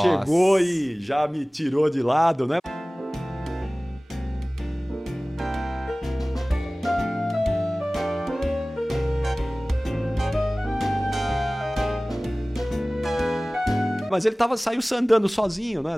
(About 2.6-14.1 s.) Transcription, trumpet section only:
X:1
M:4/4
L:1/8
Q:"Swing" 1/4=126
K:F
V:1 name="Trumpet section"
[Fcea]4 z4 | z3 [EBcg]3 z2 | z6 [FAdg]2 | z3 [Fc_dg] z3 [_E_Acg] |
z3 [_E_Acg]3 [EAcg] z | z3 [E=Bd_a]3 z2 |]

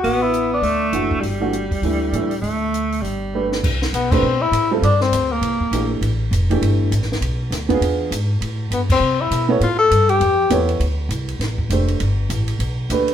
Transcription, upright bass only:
X:1
M:4/4
L:1/8
Q:"Swing" 1/4=201
K:G
V:1 name="Upright bass" clef=bass
A,,,4 D,,2 F,,,2 | G,,,4 D,,2 A,,2 | D,,4 G,,,4 | [K:C] C,,2 B,,,2 B,,2 A,,2 |
G,,2 D,,2 C,, z _B,,,2 | A,,,2 F,,,2 G,,,2 A,,,2 | B,,,2 D,,2 E,,2 ^G,,2 | A,,2 G,,2 C,2 B,,2 |
A,,2 G,,2 F,,2 E,,2 | D,,2 C,,2 A,,,2 F,,,2 | G,,,2 A,,,2 B,,,2 D,,2 |]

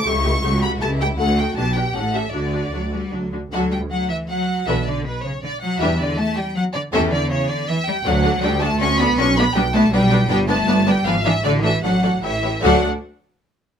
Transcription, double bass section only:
X:1
M:3/4
L:1/8
Q:1/4=158
K:D
V:1 name="Double bass section" clef=bass
C,,2 C,,2 C,,2 | D,,2 B,,,2 A,,,2 | D,,2 D,,2 D,,2 | D,,2 z4 |
B,,,2 z4 | E,,2 z4 | E,,2 z4 | D,,2 D,,2 D,,2 |
B,,,2 B,,,2 B,,,2 | G,,,2 G,,,2 ^G,,,2 | A,,,2 A,,,2 A,,,2 | D,, z4 z |]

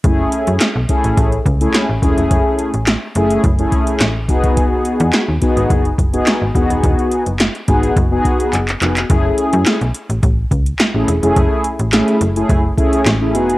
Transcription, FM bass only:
X:1
M:4/4
L:1/16
Q:1/4=106
K:F#dor
V:1 name="FM bass" clef=bass
F,,,2 z F,, z B,,, z A,,, A,,,2 C,,2 z A,,, E,,, ^E,,, | F,,, z2 A,,,2 z F,,,2 F,,,2 z2 A,,,2 E,,,2- | E,,,2 z E,, z D,, z G,,, F,,,2 F,,,2 z G,,, E,,, D,,, | E,,, z2 F,,,2 z G,,,2 F,,,2 z2 F,,,2 ^E,,,2 |
F,,,2 z F,, z B,,, z A,,, A,,,2 C,,2 z A,,, E,,, ^E,,, | F,,, z2 A,,,2 z F,,,2 F,,,2 z2 A,,,2 E,,,2 |]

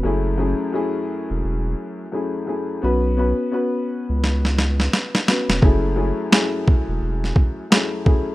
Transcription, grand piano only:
X:1
M:4/4
L:1/8
Q:"Swing 16ths" 1/4=86
K:F#m
V:1 name="Grand piano"
[F,,A,CEG] [F,,A,CEG] [F,,A,CEG]4 [F,,A,CEG] [F,,A,CEG] | [B,CFB] [B,CFB] [B,CFB]4- [B,CFB] [B,CFB] | [F,,A,CEG] [F,,A,CEG] [F,,A,CEG]4 [F,,A,CEG] [F,,A,CEG] |]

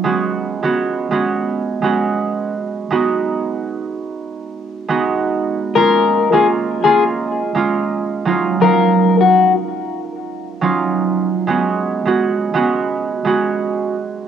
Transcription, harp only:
X:1
M:4/4
L:1/16
Q:"Swing 16ths" 1/4=84
K:Dbmix
V:1 name="Harp"
[A,CDG]3 [A,CDG]3 [A,CDG]3 z [A,CDG]4 z2 | [A,CEG]8- [A,CEG] z2 [A,CEG]4 z | [A,B,DF]3 [A,B,DF]3 [A,B,DF]3 z [A,B,DF]4 [G,DEF]2 | [G,DEf]8- [G,DEf] z2 [G,DEF]4 z |
[A,CDG]3 [A,CDG]3 [A,CDG]3 z [A,CDG]4 z2 |]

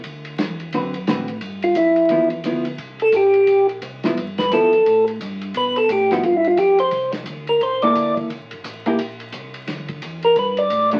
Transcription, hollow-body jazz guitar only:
X:1
M:4/4
L:1/8
Q:"Swing" 1/4=174
K:Gmix
V:1 name="Hollow-body jazz guitar"
z4 [D,C^FB] z [D,CFB] z | z4 [F,B,E] z [F,B,E] z | z6 z [F,B,E] | z2 [F,B,E] z4 z |
z3 [F,B,E] z4 | z4 z [_B,EA]3 | z3 [^A,EG] z4 | z6 z [^F,A,D] |]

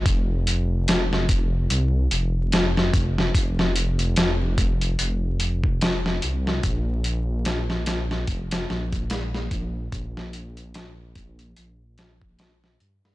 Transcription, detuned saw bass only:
X:1
M:4/4
L:1/16
Q:"Swing 16ths" 1/4=73
K:Bbdor
V:1 name="Detuned saw bass" clef=bass
F,,,8 C,,2 F,,,4 F,,,2 | F,,,8 F,,,6 C,,2 | B,,,8 F,,,2 B,,,4 B,,,2 | B,,,8 B,,,6 G,, G,, |]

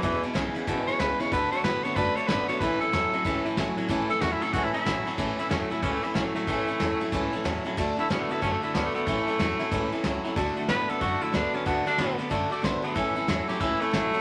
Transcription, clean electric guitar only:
X:1
M:4/4
L:1/8
Q:"Swing" 1/4=185
K:A
V:1 name="Clean electric guitar" clef=bass
[E,,B,,] [E,,B,,] [E,,C,] [E,,C,] [E,,B,,] [E,,B,,] [E,,C,] [E,,C,] | [D,A,] [D,A,] [D,B,] [D,B,] [D,A,] [D,A,] [D,B,] [D,B,] | [A,,E,] [A,,E,] [A,,F,] [A,,F,] [A,,E,] [A,,E,] [A,,F,] [A,,F,] | [A,,E,] [A,,E,] [A,,F,] [A,,F,] [A,,E,] [A,,E,] [A,,F,] [A,,F,] |
[A,,E,] [A,,E,] [A,,F,] [A,,F,] [A,,E,] [A,,E,] [A,,F,] [A,,F,] | [A,,E,] [A,,E,] [A,,F,] [A,,F,] [A,,E,] [A,,E,] [A,,F,] [A,,F,] | [D,A,] [D,A,] [D,B,] [D,B,] [D,A,] [D,A,] [D,B,] [D,B,] | [A,,E,] [A,,E,] [A,,F,] [A,,F,] [A,,E,] [A,,E,] [A,,F,] [A,,F,] |
[D,A,] [D,A,] [D,B,] [D,B,] [D,A,] [D,A,] [D,B,] [D,B,] | [D,A,] [D,A,] [D,B,] [D,B,] [D,A,] [D,A,] [D,B,] [D,B,] | [A,,E,] [A,,E,] [A,,F,] [A,,F,] [A,,E,] [A,,E,] [A,,F,] [A,,F,] |]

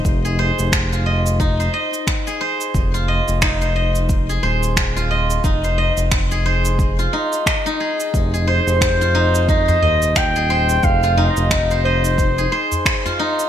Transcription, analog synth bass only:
X:1
M:4/4
L:1/16
Q:"Swing 16ths" 1/4=89
K:Fm
V:1 name="Analog synth bass" clef=bass
F,,,3 F,,,6- F,,, z6 | F,,,3 F,,,6- F,,, E,,,6 | F,,,3 F,,,6- F,,, z6 | F,,,3 F,,,6- F,,, E,,,6 |
F,,,3 F,,,6- F,,, z6 |]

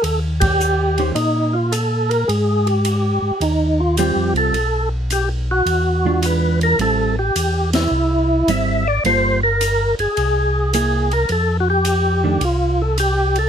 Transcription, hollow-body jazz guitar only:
X:1
M:4/4
L:1/8
Q:"Swing" 1/4=107
K:Eblyd
V:1 name="Hollow-body jazz guitar"
z3 [E,_DGc] z4 | z6 [G,CF]2 | z4 z [=E,^G,DF]3 | [G,C=E] z4 z [G,CE] z |
[G,B,FA] z4 z [B,=E^G] z | z3 [E,A,D] z4 |]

